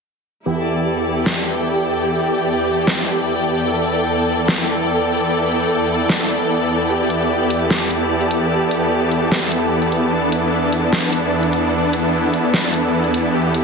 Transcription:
0.46 supersaw synth E2 E3 B3 G4, string section E4
0.52 string section A4
0.61 string section D5
1.23 string section G5, snare
2.87 snare
3.68 supersaw synth A4
4.48 snare
6.09 snare
6.90 supersaw synth G4
7.10 closed hi-hat
7.50 closed hi-hat
7.67 string section A5, snare
7.91 closed hi-hat
8.21 closed hi-hat
8.31 closed hi-hat
8.71 closed hi-hat
9.11 closed hi-hat
9.32 snare
9.52 closed hi-hat
9.82 closed hi-hat
9.92 closed hi-hat
10.12 supersaw synth D4
10.32 closed hi-hat
10.73 closed hi-hat
10.93 snare
11.13 closed hi-hat
11.43 closed hi-hat
11.53 closed hi-hat
11.93 closed hi-hat
12.34 closed hi-hat
12.54 snare
12.74 closed hi-hat
13.04 closed hi-hat
13.14 closed hi-hat
13.34 supersaw synth G4
13.54 closed hi-hat

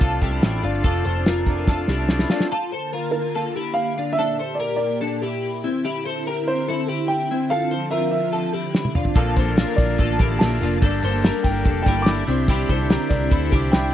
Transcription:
Already playing: clean electric guitar A3 C4 D4 A4, transistor combo organ D4 F4 A4
0.01 picked electric bass C2, clean electric guitar F4 A4, kick, closed hi-hat
0.21 picked electric bass C2, clean electric guitar E4 G4, kick, snare, closed hi-hat
0.31 clean electric guitar C4 D4 A4
0.42 picked electric bass A1, clean electric guitar A3 C4 D4 A4, snare, closed hi-hat
0.62 picked electric bass G1, clean electric guitar A3 C4 D4 F4 A4, closed hi-hat
0.83 picked electric bass F1, clean electric guitar F3 A3 C4 D4 F4 A4, kick, closed hi-hat
1.05 picked electric bass F1, clean electric guitar A4 C5, closed hi-hat
1.16 clean electric guitar C4 D4 A4
1.26 clean electric guitar F4 A#4, snare, closed hi-hat
1.46 clean electric guitar A3 C4 D4 A4, kick, closed hi-hat
1.68 clean electric guitar F4 A4, kick, snare
1.88 picked electric bass C2, clean electric guitar E4 G4, snare
1.98 clean electric guitar C4 D4 A4
2.08 clean electric guitar A3 C4 D4 A4, snare
2.19 snare
2.30 clean electric guitar A3 C4 D4 F4 A4, snare
2.40 snare
2.50 string machine D3 A#3 A5, clean electric guitar F4 A4
2.72 clean electric guitar A4 C5
2.93 clean electric guitar F4 A#4
3.11 upright piano A#4
3.35 clean electric guitar F4 A4
3.56 clean electric guitar E4 G4
3.74 upright piano F5
3.98 clean electric guitar D4 F4
4.13 upright piano E5
4.17 string machine A#2 A#3 G4, clean electric guitar D4 A4
4.39 clean electric guitar A4 C5
4.55 upright piano D5
4.60 clean electric guitar G4 A#4
4.76 upright piano D5
5.01 clean electric guitar D4 A4
5.22 clean electric guitar E4 G4
5.64 string machine D3 C4 E4, clean electric guitar C4 E4
5.85 clean electric guitar E4 G4
6.05 clean electric guitar A4 C5
6.27 clean electric guitar G4 A#4
6.48 upright piano C5
6.69 clean electric guitar E4 A4
6.88 clean electric guitar E4 G4
7.08 upright piano G5
7.31 clean electric guitar C4 E4
7.50 string machine F3, clean electric guitar F4 A4, upright piano F5
7.71 clean electric guitar A4 C5
7.91 clean electric guitar F4 A#4, upright piano E5
8.11 upright piano E5
8.33 clean electric guitar F4 A4
8.54 clean electric guitar E4 G4
8.75 snare
8.85 high tom
8.95 clean electric guitar D4 F4, mid tom
9.05 floor tom
9.15 picked electric bass A#1, clean electric guitar A#2 D3 F3 A#3 D4 F4 A4, transistor combo organ A#3 D4 F4 A4, string machine A#3 A5, kick, open hi-hat
9.36 picked electric bass A#1, clean electric guitar A4 C5, kick, hi-hat pedal, open hi-hat
9.47 clean electric guitar F3 A#3 D4 A4
9.57 clean electric guitar F4 A#4, snare, hi-hat pedal, open hi-hat
9.76 picked electric bass A#1, upright piano D5, kick, hi-hat pedal, open hi-hat
9.98 picked electric bass A1, clean electric guitar F4 A4, kick, hi-hat pedal, open hi-hat
10.19 picked electric bass A1, clean electric guitar F3 A#3 D4 E4 G4 A4, kick, snare, hi-hat pedal, open hi-hat
10.39 picked electric bass A#1, clean electric guitar F3 A#3 D4, upright piano A5, snare, hi-hat pedal, open hi-hat
10.44 clean electric guitar A4
10.60 picked electric bass F1, clean electric guitar F3 A#3 D4 F4 A4, hi-hat pedal, open hi-hat
10.81 picked electric bass G1, clean electric guitar G2 D3 G3 A#3 D4 A4, string machine G3, transistor combo organ A#3 D4 G4 A4, kick, hi-hat pedal, open hi-hat
11.02 picked electric bass G1, clean electric guitar A4 C5, hi-hat pedal, open hi-hat
11.12 clean electric guitar G3 A#3 D4 A4
11.24 clean electric guitar G4 A#4, snare, hi-hat pedal, open hi-hat
11.43 picked electric bass G1, upright piano G5, kick, hi-hat pedal, open hi-hat
11.65 picked electric bass F1, clean electric guitar D4 A4, kick, hi-hat pedal, open hi-hat
11.83 picked electric bass G1, clean electric guitar G3 A#3, upright piano G5, kick, snare, hi-hat pedal, open hi-hat
11.87 clean electric guitar D4 E4 G4 A4
12.02 clean electric guitar G3, upright piano D6, hi-hat pedal
12.06 clean electric guitar A#3 D4 A4, snare, open hi-hat
12.25 picked electric bass C2, string machine D3 C4 E4, clean electric guitar G3 C4 D4 E4 G4, transistor combo organ D4 E4 G4 C5, hi-hat pedal, open hi-hat
12.48 clean electric guitar C3 G3 D4 E4 G4, kick, hi-hat pedal, open hi-hat
12.69 picked electric bass C2, clean electric guitar A4 C5, kick, hi-hat pedal, open hi-hat
12.78 clean electric guitar D4 E4 G4
12.90 clean electric guitar G4 A#4, snare, hi-hat pedal, open hi-hat
13.09 picked electric bass C2, upright piano D5, kick, hi-hat pedal, open hi-hat
13.31 picked electric bass D2, clean electric guitar E4 A4, kick, hi-hat pedal, open hi-hat
13.52 picked electric bass C2, clean electric guitar G3 D4 E4 G4, kick, snare, hi-hat pedal, open hi-hat
13.71 picked electric bass C2, clean electric guitar G3 D4 E4, upright piano G5, snare, hi-hat pedal, open hi-hat
13.76 clean electric guitar G4

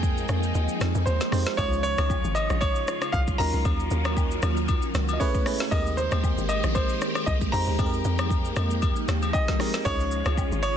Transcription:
Already playing: log drum bass F2, string machine F3 G#3 A#3 D#4 G5, fm electric piano G#3 C4 D#4 A#4 G5, grand piano G#4
0.03 kick, shaker
0.18 shaker
0.29 log drum bass F2, cross-stick, shaker
0.43 shaker
0.55 log drum bass D#2, shaker
0.69 shaker
0.81 log drum bass F2, cross-stick, snare, shaker
0.95 log drum bass F2, shaker
1.06 log drum bass D#2, grand piano C5, shaker
1.21 snare, shaker
1.32 log drum bass F2, fm electric piano G#3 C4 D#4 G4 C5, cross-stick, open hi-hat, shaker
1.46 snare, shaker
1.57 log drum bass C#2, string machine C#3 C#4 F4, fm electric piano G#3 C#4 D#4 F4 C#5, grand piano C#5, kick, high agogo, shaker
1.73 shaker
1.83 grand piano C#5, shaker
1.98 log drum bass C#2, cross-stick, high agogo, shaker
2.10 kick, low woodblock, shaker
2.24 log drum bass G#1, shaker
2.35 grand piano D#5, high agogo, shaker
2.50 log drum bass A#1, cross-stick, shaker
2.61 grand piano C#5, kick, high agogo, shaker
2.75 shaker
2.88 cross-stick, shaker
3.02 cross-stick, high agogo, shaker
3.12 log drum bass C2, grand piano F5, kick, shaker
3.28 kick, shaker
3.38 log drum bass D#2, string machine D#3 F#3 A#3 C#4, fm electric piano F#3 C#4 D#4 F4 A#4, grand piano A#5, open hi-hat, shaker
3.53 log drum bass C#2, shaker
3.65 log drum bass D#2, kick, high agogo, shaker
3.80 shaker
3.91 log drum bass D#2, shaker
4.05 cross-stick, high agogo, shaker
4.17 kick, low woodblock, shaker
4.31 shaker
4.42 log drum bass D#2, cross-stick, high agogo, shaker
4.57 shaker
4.68 kick, high agogo, shaker
4.82 shaker
4.95 log drum bass C#2, cross-stick, snare, shaker
5.09 high agogo, shaker
5.13 grand piano D#5
5.20 string machine C#3 G#3 A3 B3 E4, fm electric piano A3 C#4 E4 G#4 B4, grand piano C#5, kick, shaker
5.34 kick, shaker
5.46 fm electric piano A3 C#4 E4 G#4 B4, cross-stick, open hi-hat, shaker
5.60 snare, shaker
5.71 log drum bass D#2, string machine D#3 A#3 C4 G4, fm electric piano G#3 C4 D#4 G4 A#4, grand piano D#5, kick, high agogo, shaker
5.87 shaker
5.97 grand piano C5, shaker
6.12 log drum bass D#2, cross-stick, high agogo, shaker
6.24 kick, low woodblock, shaker
6.38 log drum bass G#1, shaker
6.49 grand piano D#5, high agogo, shaker
6.64 log drum bass A#1, cross-stick, shaker
6.75 grand piano C5, kick, high agogo, shaker
6.89 shaker
7.01 cross-stick, shaker
7.15 cross-stick, high agogo, shaker
7.26 log drum bass C2, grand piano D#5, kick, shaker
7.41 kick, shaker
7.52 log drum bass F2, fm electric piano G#3 C4 D#4 G4 C5, grand piano A#5, open hi-hat, shaker
7.67 log drum bass D#2, shaker
7.78 log drum bass F2, string machine F3 G#3 A#3 D#4, fm electric piano G#3 C4 D#4 G4 G#4, kick, high agogo, shaker
7.86 fm electric piano A#4
7.93 shaker
8.05 log drum bass F2, shaker
8.19 cross-stick, high agogo, shaker
8.31 kick, shaker
8.45 shaker
8.56 log drum bass F2, cross-stick, high agogo, shaker
8.71 shaker
8.82 kick, high agogo, shaker
8.96 shaker
9.08 log drum bass D#2, cross-stick, snare, shaker
9.22 high agogo, shaker
9.33 grand piano D#5, kick, low woodblock, shaker
9.48 kick, snare, shaker
9.59 fm electric piano G#3 C4 D#4 G4 A#4, cross-stick, open hi-hat, shaker
9.73 snare, shaker
9.85 log drum bass C#2, string machine C#3 C#4 F4, fm electric piano G#3 C#4 D#4 F4 C#5, grand piano C#5, kick, high agogo, shaker
10.00 shaker
10.12 shaker
10.26 log drum bass C#2, cross-stick, high agogo, shaker
10.37 kick, low woodblock, shaker
10.52 log drum bass G#1, shaker
10.63 grand piano C#5, high agogo, shaker

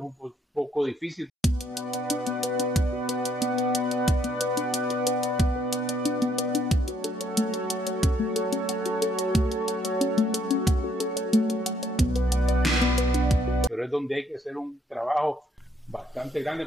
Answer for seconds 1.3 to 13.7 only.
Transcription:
1.44 analog synth pad B3 B4 D5 F#5, synth arpeggio sound B3, kick, closed hi-hat
1.61 synth arpeggio sound B4, closed hi-hat
1.77 synth arpeggio sound F#5, closed hi-hat
1.93 synth arpeggio sound D5, closed hi-hat
2.10 synth arpeggio sound D4, closed hi-hat
2.27 synth arpeggio sound B3, closed hi-hat
2.43 synth arpeggio sound B4, closed hi-hat
2.59 synth arpeggio sound D4, closed hi-hat
2.76 synth arpeggio sound F#5, kick, closed hi-hat
2.92 synth arpeggio sound F#4
3.09 synth arpeggio sound B4, closed hi-hat
3.25 synth arpeggio sound D5, closed hi-hat
3.42 synth arpeggio sound B3, closed hi-hat
3.58 synth arpeggio sound B4, closed hi-hat
3.75 synth arpeggio sound F#5, closed hi-hat
3.91 synth arpeggio sound D5, closed hi-hat
4.08 synth arpeggio sound D4, kick, closed hi-hat
4.24 synth arpeggio sound B3, closed hi-hat
4.41 synth arpeggio sound B4, closed hi-hat
4.57 synth arpeggio sound D4, closed hi-hat
4.74 synth arpeggio sound F#5, closed hi-hat
4.90 synth arpeggio sound F#4, closed hi-hat
5.07 synth arpeggio sound B4, closed hi-hat
5.23 synth arpeggio sound D5, closed hi-hat
5.39 synth arpeggio sound B3, kick, closed hi-hat
5.56 synth arpeggio sound B4
5.72 synth arpeggio sound F#5, closed hi-hat
5.89 synth arpeggio sound D5, closed hi-hat
6.05 synth arpeggio sound D4, closed hi-hat
6.22 synth arpeggio sound B3, closed hi-hat
6.38 synth arpeggio sound B4, closed hi-hat
6.55 synth arpeggio sound D4, closed hi-hat
6.71 analog synth pad F#4 A4 C#5, synth arpeggio sound F#5, kick, closed hi-hat
6.88 synth arpeggio sound F#4, closed hi-hat
7.04 synth arpeggio sound A4, closed hi-hat
7.21 synth arpeggio sound C#5, closed hi-hat
7.37 synth arpeggio sound A3, closed hi-hat
7.54 synth arpeggio sound A4, closed hi-hat
7.70 synth arpeggio sound F#5, closed hi-hat
7.87 synth arpeggio sound C#5, closed hi-hat
8.03 synth arpeggio sound C#4, kick, closed hi-hat
8.19 synth arpeggio sound A3
8.36 synth arpeggio sound A4, closed hi-hat
8.52 synth arpeggio sound C#4, closed hi-hat
8.69 synth arpeggio sound F#5, closed hi-hat
8.86 synth arpeggio sound F#4, closed hi-hat
9.02 synth arpeggio sound A4, closed hi-hat
9.18 synth arpeggio sound C#5, closed hi-hat
9.35 synth arpeggio sound A3, kick, closed hi-hat
9.51 synth arpeggio sound A4, closed hi-hat
9.68 synth arpeggio sound F#5, closed hi-hat
9.84 synth arpeggio sound C#5, closed hi-hat
10.01 synth arpeggio sound C#4, closed hi-hat
10.17 synth arpeggio sound A3, closed hi-hat
10.34 synth arpeggio sound A4, closed hi-hat
10.50 synth arpeggio sound C#4, closed hi-hat
10.67 synth arpeggio sound F#5, kick, closed hi-hat
10.84 synth arpeggio sound F#4
11.00 synth arpeggio sound A4, closed hi-hat
11.16 synth arpeggio sound C#5, closed hi-hat
11.33 synth arpeggio sound A3, closed hi-hat
11.50 synth arpeggio sound A4, closed hi-hat
11.66 synth arpeggio sound F#5, closed hi-hat
11.83 synth arpeggio sound C#5, closed hi-hat
11.99 analog synth bass B1, synth arpeggio sound B3, analog synth pad B3 B4 D5 F#5, kick, closed hi-hat
12.15 synth arpeggio sound B4, closed hi-hat
12.32 synth arpeggio sound F#5, closed hi-hat
12.48 synth arpeggio sound D5, closed hi-hat
12.65 synth arpeggio sound D4, snare, closed hi-hat
12.81 synth arpeggio sound B3, closed hi-hat
12.98 synth arpeggio sound B4, closed hi-hat
13.14 synth arpeggio sound D4, closed hi-hat
13.31 synth arpeggio sound F#5, kick, closed hi-hat
13.47 synth arpeggio sound F#4
13.64 synth arpeggio sound B4, closed hi-hat

